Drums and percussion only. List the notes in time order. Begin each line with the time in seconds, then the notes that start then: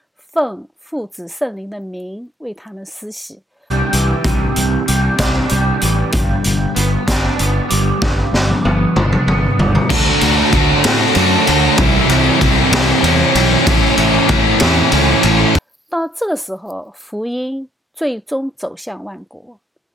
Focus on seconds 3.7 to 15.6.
3.93 closed hi-hat
4.24 kick, closed hi-hat
4.56 closed hi-hat
4.88 closed hi-hat
5.18 kick, snare, closed hi-hat
5.49 closed hi-hat
5.81 closed hi-hat
6.12 kick, closed hi-hat
6.44 closed hi-hat
6.76 closed hi-hat
7.07 kick, snare, closed hi-hat
7.39 closed hi-hat
7.70 closed hi-hat
8.02 kick, snare
8.34 snare
8.49 high tom
8.65 high tom
8.96 mid tom
9.12 mid tom
9.28 mid tom
9.59 floor tom
9.75 floor tom
9.90 kick, crash
10.21 ride
10.53 kick, ride
10.84 snare, ride
11.15 ride
11.47 ride
11.78 kick, ride
12.09 ride
12.41 kick, ride
12.73 snare, ride
13.04 ride
13.35 ride
13.67 kick, ride
13.98 ride
14.29 kick, ride
14.60 snare, ride
14.92 ride
15.23 ride
15.55 kick, ride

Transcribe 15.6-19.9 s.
到这个时候，福音最终走向万国。